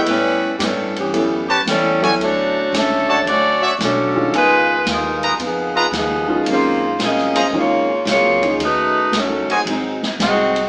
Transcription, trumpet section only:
X:1
M:4/4
L:1/8
Q:"Swing" 1/4=112
K:F#dor
V:1 name="Trumpet section"
z4 z [=GBca] z [Fc=d^g] | z3 [Fc=da] z [Fcde] z2 | z3 [^EBd^a] z [EBda] z2 | z3 [G^B^e^a] z4 |
z3 [F^Bdg] z4 |]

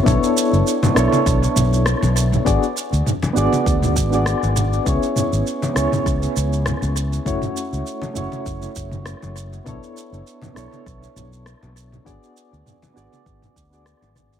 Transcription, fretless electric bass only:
X:1
M:4/4
L:1/16
Q:"Swing 16ths" 1/4=100
K:Bdor
V:1 name="Fretless electric bass" clef=bass
B,,, z2 F,,, z2 B,,, z B,,, z B,,,2 z B,,,2 z | G,,, z2 D,, z2 G,,, z D,,2 G,,,2 z G,,,2 z | C,, z2 G,,, z2 C,, z C,, z C,,2 z C,,2 z | F,,, z2 C,, z2 F,,, z F,,, z F,,,2 z F,,,2 z |
B,,, z2 F,,, z2 B,,, z B,,, z B,,,2 z B,,,2 z | G,,, z2 D,, z2 G,,, z G,,, z D,,2 z G,,,2 z |]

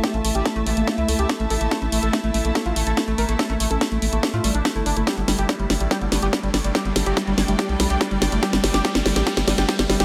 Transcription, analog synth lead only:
X:1
M:4/4
L:1/16
Q:1/4=143
K:none
V:1 name="Analog synth lead"
G A, A, G A, A, z A, A, E A, G A, A, A A, | A A, A, A A, A, z A, A, F A, A A, A, _B A, | A A, A, A A, A, z A, A, F A, D A, A, D A, | G G, G, G G, G, z G, G G, G, G G, G, z G, |
G G, G, G G, G, z G, G G, G, G G, G, z G, | G G, G, G G G, G, G G G, G, G G G, G, G |]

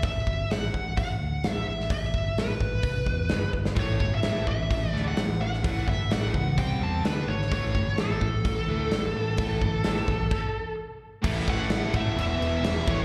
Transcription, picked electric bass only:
X:1
M:4/4
L:1/8
Q:1/4=128
K:Edor
V:1 name="Picked electric bass" clef=bass
A,,, G,,, A,,, A,,, A,,, D,, A,,, A,,, | A,,, G,,, A,,, A,,, =C,, E,, G,,, G,,, | A,,, G,,, A,,, A,,, A,,, D,, A,,, A,,, | A,,, G,,, A,,, C,, =C,, E,, D,, ^G,,, |
A,,, G,,, A,,, A,,, A,,, D,, A,,, A,,, | A,,, G,,, A,,, B,,, z4 | A,,, A,,, A,,, A,,, E,,, E,,, E,,, A,,, |]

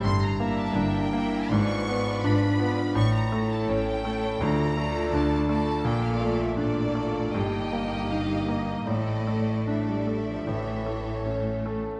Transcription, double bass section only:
X:1
M:4/4
L:1/16
Q:1/4=81
K:Aphr
V:1 name="Double bass section" clef=bass
G,,,4 G,,,4 ^G,,,4 G,,,4 | A,,,4 A,,,4 D,,4 D,,4 | B,,,4 A,,,4 G,,,8 | A,,,8 A,,,6- A,,, z |]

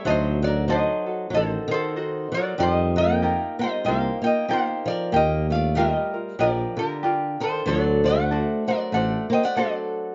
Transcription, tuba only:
X:1
M:4/4
L:1/8
Q:"Swing" 1/4=95
K:Dphr
V:1 name="Tuba" clef=bass
D,,4 A,,, z3 | F,,4 C,, z3 | E,,4 B,,, z3 | D,,4 A,,, z3 |]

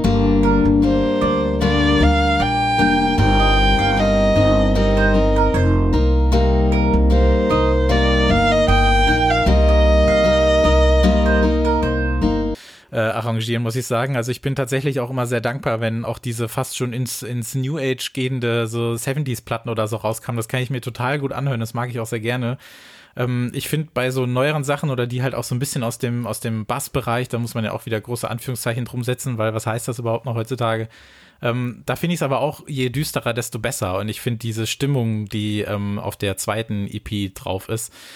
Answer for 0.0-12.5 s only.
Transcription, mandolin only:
X:1
M:4/4
L:1/16
Q:"Swing 16ths" 1/4=76
K:Cm
V:1 name="Mandolin"
z2 B z3 d z4 z d z g z | z e z f2 z e z2 c z B c3 z | z2 B z3 e z4 z e z g z | z e z f2 z e z2 c z B c3 z |]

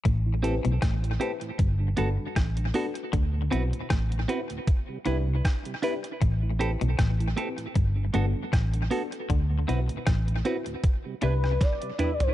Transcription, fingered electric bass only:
X:1
M:4/4
L:1/16
Q:"Swing 16ths" 1/4=78
K:Ador
V:1 name="Fingered electric bass" clef=bass
A,,,3 B,,, A,,,2 z2 G,,,2 G,,, z A,,,2 z2 | D,,2 B,,, z A,,,2 z4 C,,2 z4 | A,,,3 B,,, A,,,2 z2 G,,,2 G,,, z A,,,2 z2 | D,,2 B,,, z A,,,2 z4 C,,2 z4 |]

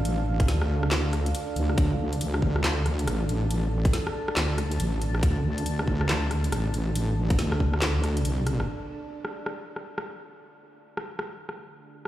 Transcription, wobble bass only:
X:1
M:4/4
L:1/8
Q:"Swing 16ths" 1/4=139
K:Dm
V:1 name="Wobble bass" clef=bass
A,,,2 D,,4 z D,, | D,,6 A,,,2- | A,,,2 z2 D,,2 A,,,2 | D,,6 A,,,2- |
A,,,2 D,,4 C,,2 | z8 | z8 |]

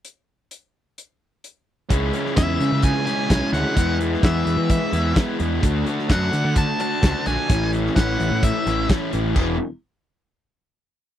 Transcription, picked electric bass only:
X:1
M:4/4
L:1/16
Q:1/4=129
K:Emix
V:1 name="Picked electric bass" clef=bass
z16 | C,,2 z2 E,,2 C, C,2 z3 B,,, z D,, z | E,,4 E,,2 E,, E,2 z E,,2 z2 E,,2 | D,,2 z2 F,,2 D, D,2 z3 C,, z ^A,,, z |
A,,,4 A,,,2 A,,, A,,2 z A,,,2 z2 A,,,2 | E,,,2 z12 z2 |]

